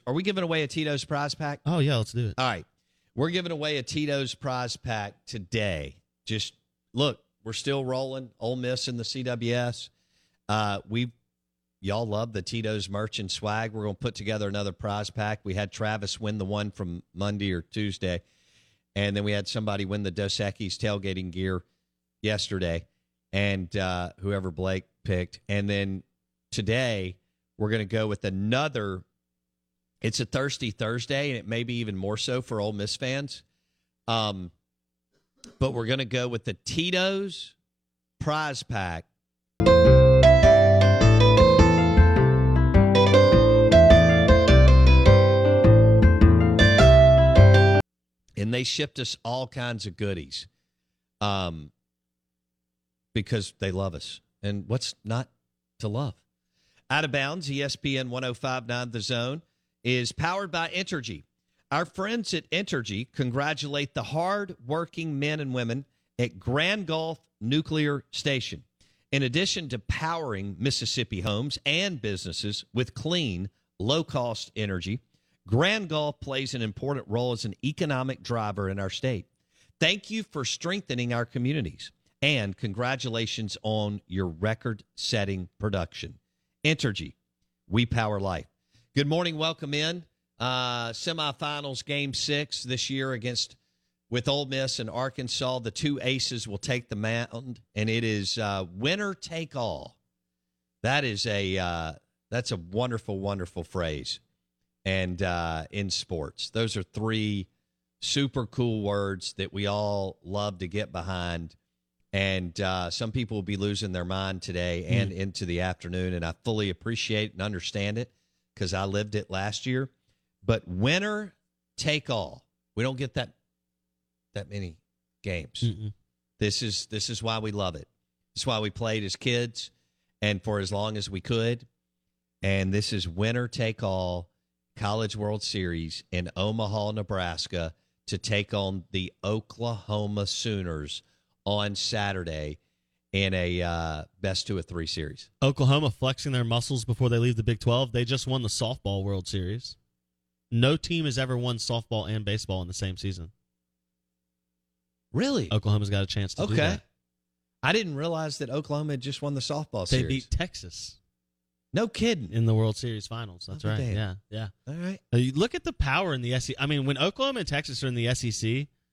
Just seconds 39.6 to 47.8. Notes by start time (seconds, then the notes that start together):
Already playing: A2 D4 F5
39.66 E2 C5
39.85 C2 C3
40.23 E4 E5
40.43 G2 G3 D5
40.81 D4 C5
41.01 A1 A2 A4
41.20 B4
41.37 E2 C5
41.58 E2 A2 A4
41.78 F5
41.97 E2 C5
42.16 C2 C3
42.56 E4
42.74 G2 G3
42.95 B4
43.07 D5
43.13 D4 C5
43.32 A1 A2
43.71 E2 C5 E5
43.90 E2 A2 D5
44.09 F5
44.28 E2 C5
44.48 C2 C3 D5
44.68 C5
44.87 E4 B4
45.06 G2 G3 C5
45.45 D4
45.64 A1 A2
46.02 E2 C5
46.21 E2 A2
46.40 F5
46.59 G2 C5 D5
46.78 C2 C3 E5
47.18 E4
47.35 G2 G3 C5
47.54 G4
47.75 D4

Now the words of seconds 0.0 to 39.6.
Are we giving away a Tito's prize pack? Oh, yeah, let's do it. All right. We're giving away a Tito's prize pack today. Just look, we're still rolling. Ole Miss in the CWS. Uh, we y'all love the Tito's merch and swag. We're going to put together another prize pack. We had Travis win the one from Monday or Tuesday, and then we had somebody win the Dos Equis tailgating gear yesterday, and uh, whoever Blake picked, and then today we're going to go with another it's a thirsty Thursday, and it may be even more so for Ole Miss fans. Um, but we're going to go with the Tito's prize pack,